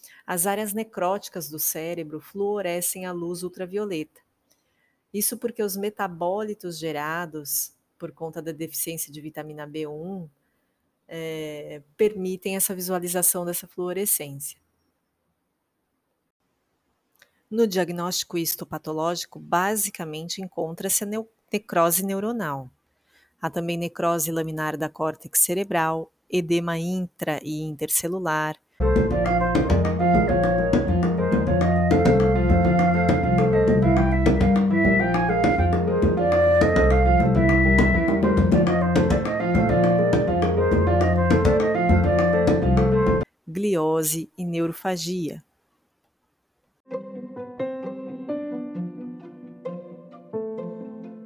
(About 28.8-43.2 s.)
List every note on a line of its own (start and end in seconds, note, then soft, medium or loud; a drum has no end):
28.80 28.93 C2 medium
28.80 29.06 A3 medium
28.80 29.06 A4 medium
28.80 29.09 C5 medium
28.80 29.06 C5 medium
28.80 high conga soft
28.96 29.64 A#1 medium
28.96 high bongo soft
28.96 low bongo medium
28.96 high conga medium
29.11 29.23 F3 medium
29.11 29.23 F4 medium
29.11 29.26 D5 medium
29.11 29.24 F5 medium
29.11 high bongo soft
29.11 high conga medium
29.25 29.50 F3 medium
29.25 29.50 F4 medium
29.25 29.39 F5 loud
29.25 29.50 F5 medium
29.25 high bongo medium
29.25 high conga soft
29.40 29.70 C5 medium
29.40 high bongo soft
29.40 high conga soft
29.55 29.67 G#3 medium
29.55 29.68 G#4 medium
29.55 29.68 A#4 medium
29.55 high bongo medium
29.55 high conga loud
29.69 30.11 F2 medium
29.69 29.94 G#3 medium
29.69 29.94 G#4 medium
29.69 29.95 A#4 medium
29.69 29.82 D5 medium
29.69 high bongo soft
29.69 high conga medium
29.83 29.89 D#5 medium
29.83 high bongo medium
29.83 high conga soft
29.98 30.12 F3 medium
29.98 30.12 F4 medium
29.98 30.29 F5 medium
29.98 30.12 F5 medium
29.98 high conga soft
30.14 30.82 A#1 medium
30.14 30.26 G#3 medium
30.14 30.27 G#4 medium
30.14 30.27 A#4 medium
30.14 high bongo soft
30.14 low bongo medium
30.14 high conga soft
30.28 30.53 F3 medium
30.28 30.53 F4 medium
30.28 30.87 C#5 medium
30.28 30.54 F5 medium
30.28 high bongo soft
30.28 high conga medium
30.44 high bongo medium
30.44 high conga soft
30.58 30.83 G#3 medium
30.58 30.83 G#4 medium
30.58 30.83 A#4 medium
30.58 high bongo soft
30.58 high conga soft
30.73 high bongo medium
30.73 high conga medium
30.87 31.28 F2 medium
30.87 31.00 F3 medium
30.87 31.00 F4 medium
30.87 31.01 F5 medium
30.87 high bongo soft
30.87 high conga soft
31.03 31.15 G#3 medium
31.03 31.15 G#4 medium
31.03 31.15 A#4 medium
31.03 high bongo medium
31.03 high conga soft
31.18 31.42 G#3 medium
31.18 31.42 G#4 medium
31.18 31.42 A#4 medium
31.18 31.48 C5 medium
31.18 high conga soft
31.31 32.00 F2 medium
31.31 high bongo soft
31.31 low bongo medium
31.31 high conga medium
31.47 31.59 F3 medium
31.47 31.59 F4 medium
31.47 31.63 C#5 medium
31.47 31.59 F5 medium
31.47 high bongo soft
31.47 high conga medium
31.61 31.86 F3 medium
31.61 31.86 F4 medium
31.61 31.93 D#5 medium
31.61 31.86 F5 medium
31.61 high bongo medium
31.61 high conga soft
31.76 high bongo soft
31.76 high conga soft
31.91 32.03 A3 medium
31.91 32.03 A4 medium
31.91 32.04 C5 medium
31.91 32.20 F5 medium
31.91 high bongo medium
31.91 high conga medium
32.05 32.46 C2 medium
32.05 32.30 A3 medium
32.05 32.30 A4 medium
32.05 32.30 C5 medium
32.05 high bongo soft
32.05 high conga medium
32.20 33.55 F5 medium
32.20 high bongo medium
32.20 high conga soft
32.35 32.47 F3 medium
32.35 32.47 F4 medium
32.35 32.47 F5 medium
32.35 high conga soft
32.49 33.17 F2 medium
32.49 32.62 A3 medium
32.49 32.62 A4 medium
32.49 32.62 C5 medium
32.49 high bongo soft
32.49 low bongo medium
32.49 high conga soft
32.64 32.89 F3 medium
32.64 32.89 F4 medium
32.64 32.89 F5 medium
32.64 high bongo soft
32.64 high conga medium
32.79 high bongo medium
32.79 high conga soft
32.94 33.18 A3 medium
32.94 33.18 A4 medium
32.94 33.18 C5 medium
32.94 high bongo soft
32.94 high conga soft
33.09 high bongo medium
33.09 high conga medium
33.23 33.64 C2 medium
33.23 33.35 F3 medium
33.23 33.35 F4 medium
33.23 33.36 F5 medium
33.23 high bongo soft
33.23 high conga soft
33.38 33.50 A3 medium
33.38 33.50 A4 medium
33.38 33.50 C5 medium
33.38 high bongo medium
33.38 high conga soft
33.52 33.77 A3 medium
33.52 33.77 A4 medium
33.52 33.77 C5 medium
33.52 33.81 D#5 medium
33.52 high conga soft
33.67 34.35 C2 medium
33.67 high bongo soft
33.67 low bongo medium
33.67 high conga medium
33.82 33.94 E3 medium
33.82 33.94 E4 medium
33.82 33.94 E5 medium
33.82 33.99 F5 medium
33.82 high bongo soft
33.82 high conga medium
33.97 34.21 E3 medium
33.97 34.21 E4 medium
33.97 34.21 E5 medium
33.97 34.14 G5 loud
33.97 high bongo medium
33.97 high conga soft
34.11 34.41 E5 medium
34.11 high bongo soft
34.11 high conga soft
34.26 34.38 G3 medium
34.26 34.38 G4 medium
34.26 34.39 A#4 medium
34.26 high bongo medium
34.26 high conga medium
34.40 34.81 G2 medium
34.40 34.65 G3 medium
34.40 34.65 G4 medium
34.40 34.65 A#4 medium
34.40 34.55 F5 medium
34.40 high bongo soft
34.40 high conga medium
34.56 high bongo medium
34.56 high conga soft
34.70 34.82 E3 medium
34.70 34.82 E4 medium
34.70 35.02 E5 loud
34.70 34.82 E5 medium
34.70 high conga soft
34.84 35.52 A#1 medium
34.84 34.97 G3 medium
34.84 34.97 G4 medium
34.84 34.97 A#4 medium
34.84 high bongo soft
34.84 low bongo medium
34.84 high conga soft
34.99 35.23 F3 medium
34.99 35.23 F4 medium
34.99 35.24 F5 medium
34.99 35.16 G5 medium
34.99 high bongo soft
35.14 35.31 G#5 loud
35.14 high bongo medium
35.14 high conga soft
35.29 35.53 G#3 medium
35.29 35.53 G#4 medium
35.29 35.53 A#4 medium
35.29 35.58 F5 loud
35.29 high bongo soft
35.29 high conga soft
35.44 high bongo medium
35.44 high conga medium
35.58 35.99 F2 medium
35.58 35.70 F3 medium
35.58 35.70 F4 medium
35.58 35.71 F5 medium
35.58 35.64 G5 medium
35.58 high bongo soft
35.58 high conga soft
35.72 35.85 G#3 medium
35.72 35.85 G#4 medium
35.72 35.85 A#4 medium
35.72 high bongo medium
35.72 high conga soft
35.87 36.11 G#3 medium
35.87 36.12 G#4 medium
35.87 36.12 A#4 medium
35.87 36.15 C5 medium
35.87 high conga soft
36.02 36.70 F2 medium
36.02 high bongo soft
36.02 low bongo medium
36.02 high conga medium
36.17 36.29 F3 medium
36.17 36.29 F4 medium
36.17 36.63 D5 medium
36.17 36.29 F5 medium
36.17 high bongo soft
36.32 36.56 F3 medium
36.32 36.56 F4 medium
36.32 36.56 F5 medium
36.32 high bongo medium
36.32 high conga soft
36.46 high bongo soft
36.46 high conga soft
36.61 36.73 A3 medium
36.61 36.73 A4 medium
36.61 36.73 C5 medium
36.61 36.93 D#5 medium
36.61 high bongo medium
36.61 high conga medium
36.75 37.16 C2 medium
36.75 37.00 A3 medium
36.75 37.00 A4 medium
36.75 37.00 C5 medium
36.75 high bongo soft
36.75 high conga medium
36.91 37.20 F5 medium
36.91 high bongo medium
36.91 high conga soft
37.05 37.17 F3 medium
37.05 37.17 F4 medium
37.05 37.18 F5 medium
37.05 high conga soft
37.19 37.88 C2 medium
37.19 37.32 A3 medium
37.19 37.32 A4 medium
37.19 37.32 C5 medium
37.19 high bongo soft
37.19 low bongo medium
37.19 high conga soft
37.35 37.59 E3 medium
37.35 37.59 E4 medium
37.35 37.59 E5 medium
37.35 38.19 E5 medium
37.35 high bongo soft
37.35 high conga medium
37.49 high bongo medium
37.49 high conga soft
37.64 37.88 G3 medium
37.64 37.89 G4 medium
37.64 37.89 A#4 medium
37.64 high bongo soft
37.64 high conga soft
37.78 high bongo medium
37.78 high conga medium
37.93 38.34 E2 medium
37.93 38.06 E3 medium
37.93 38.06 E4 medium
37.93 38.06 E5 medium
37.93 high conga soft
38.08 38.20 G3 medium
38.08 38.20 G4 medium
38.08 38.21 A#4 medium
38.08 high bongo medium
38.08 high conga soft
38.23 38.47 G3 medium
38.23 38.47 G4 medium
38.23 38.47 A#4 medium
38.23 38.50 C5 medium
38.23 low bongo medium
38.23 high conga soft
38.36 39.05 F2 medium
38.36 low bongo medium
38.36 high conga medium
38.52 38.64 F3 medium
38.52 38.64 F4 medium
38.52 38.66 D5 medium
38.52 38.64 F5 medium
38.52 low bongo medium
38.52 high conga medium
38.66 38.91 F3 medium
38.66 38.91 F4 medium
38.66 38.83 D#5 medium
38.66 38.91 F5 medium
38.66 high bongo medium
38.66 high conga soft
38.81 39.10 C5 medium
38.81 high bongo soft
38.81 high conga soft
38.96 39.08 A3 medium
38.96 39.08 A4 medium
38.96 39.08 C5 medium
38.96 high bongo medium
38.96 high conga loud
39.10 39.51 A2 medium
39.10 39.35 A3 medium
39.10 39.35 A4 medium
39.10 39.35 C5 medium
39.10 39.17 D5 medium
39.10 high bongo soft
39.10 high conga medium
39.25 39.42 D#5 medium
39.25 high bongo medium
39.25 high conga soft
39.40 39.52 F3 medium
39.40 39.52 F4 loud
39.40 39.71 F5 medium
39.40 39.52 F5 medium
39.40 high conga soft
39.54 40.22 A#2 medium
39.54 39.67 A3 medium
39.54 39.67 A4 medium
39.54 39.67 C5 medium
39.54 high bongo soft
39.54 low bongo medium
39.54 high conga soft
39.69 39.93 F3 medium
39.69 39.94 F4 medium
39.69 40.28 D5 medium
39.69 39.94 F5 medium
39.69 high bongo soft
39.69 high conga medium
39.84 high bongo medium
39.84 high conga soft
39.98 40.22 G#3 medium
39.98 40.23 G#4 medium
39.98 40.23 A#4 medium
39.98 high bongo soft
39.98 high conga soft
40.13 high bongo medium
40.13 high conga medium
40.27 40.68 F2 medium
40.27 40.40 F3 medium
40.27 40.40 F4 medium
40.27 40.40 F5 medium
40.27 high bongo soft
40.27 high conga soft
40.42 40.54 G#3 medium
40.42 40.55 G#4 medium
40.42 40.55 A#4 medium
40.42 high bongo medium
40.42 high conga soft
40.57 40.81 G#3 medium
40.57 40.81 G#4 medium
40.57 40.81 A#4 medium
40.57 40.89 C5 medium
40.57 high conga soft
40.71 41.39 F2 medium
40.71 high bongo soft
40.71 low bongo medium
40.71 high conga medium
40.87 40.99 F3 medium
40.87 40.99 F4 medium
40.87 41.04 D5 medium
40.87 40.99 F5 medium
40.87 high bongo soft
41.01 41.25 F3 medium
41.01 41.25 F4 medium
41.01 41.16 D#5 medium
41.01 41.25 F5 medium
41.01 high bongo medium
41.01 high conga soft
41.16 41.47 C5 loud
41.16 high bongo soft
41.16 high conga soft
41.30 41.43 A3 medium
41.30 41.43 A4 medium
41.30 41.43 C5 medium
41.30 high bongo medium
41.30 high conga medium
41.44 41.86 A2 medium
41.44 41.69 A3 medium
41.44 41.69 A4 medium
41.44 41.70 C5 medium
41.44 41.60 D5 medium
41.44 high conga medium
41.60 41.77 D#5 loud
41.60 high bongo medium
41.60 high conga soft
41.74 41.86 F3 medium
41.74 41.86 F4 medium
41.74 41.87 F5 medium
41.74 42.04 F5 medium
41.74 high conga soft
41.89 42.57 F2 medium
41.89 42.01 A3 medium
41.89 42.01 A4 medium
41.89 42.02 C5 medium
41.89 high bongo soft
41.89 low bongo medium
41.89 high conga soft
42.04 42.28 F3 medium
42.04 42.28 F4 medium
42.04 42.59 D5 medium
42.04 42.28 F5 medium
42.04 high bongo soft
42.04 high conga medium
42.18 high bongo medium
42.18 high conga soft
42.33 42.57 A3 medium
42.33 42.57 A4 medium
42.33 42.57 C5 medium
42.33 high bongo soft
42.33 high conga soft
42.47 high bongo medium
42.47 high conga medium
42.62 43.03 C2 medium
42.62 42.74 F3 medium
42.62 42.74 F4 medium
42.62 42.75 F5 medium
42.62 high bongo soft
42.62 high conga soft
42.77 42.89 A3 medium
42.77 42.89 A4 medium
42.77 42.89 C5 medium
42.77 high bongo medium
42.77 high conga soft
42.92 43.16 A3 medium
42.92 43.16 A4 medium
42.92 43.19 C5 medium
42.92 43.16 C5 medium
42.92 high conga soft
43.06 43.23 A#1 medium
43.06 high bongo soft
43.06 low bongo medium
43.06 high conga medium